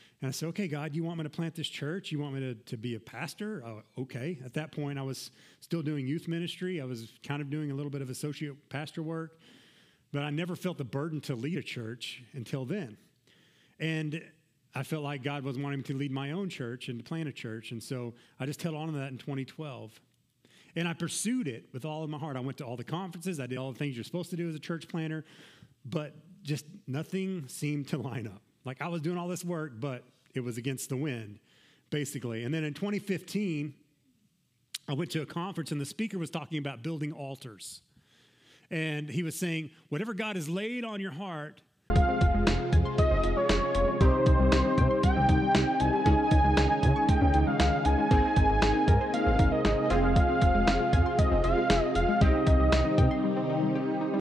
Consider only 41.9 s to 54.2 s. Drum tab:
HH |xxxxxxxx|xxxxxxxx|xxxxxxxx|xxxxxxxx|
SD |--o---o-|--o---o-|--o---o-|--o---o-|
BD |oo-oo---|oo-ooo--|oo-oo---|oo-o-o--|

HH |xxxxxxxx|xxxx----|
SD |--o---o-|--o-----|
BD |oo-oo---|oo-o----|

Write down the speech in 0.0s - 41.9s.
and I said, okay, God, you want me to plant this church? You want me to, to be a pastor? Oh, okay. At that point, I was still doing youth ministry. I was kind of doing a little bit of associate pastor work. But I never felt the burden to lead a church until then. And I felt like God was wanting me to lead my own church and to plant a church. And so I just held on to that in 2012. And I pursued it with all of my heart. I went to all the conferences, I did all the things you're supposed to do as a church planter, but just nothing seemed to line up. Like I was doing all this work, but it was against the wind, basically. And then in 2015, I went to a conference and the speaker was talking about building altars. And he was saying, whatever God has laid on your heart,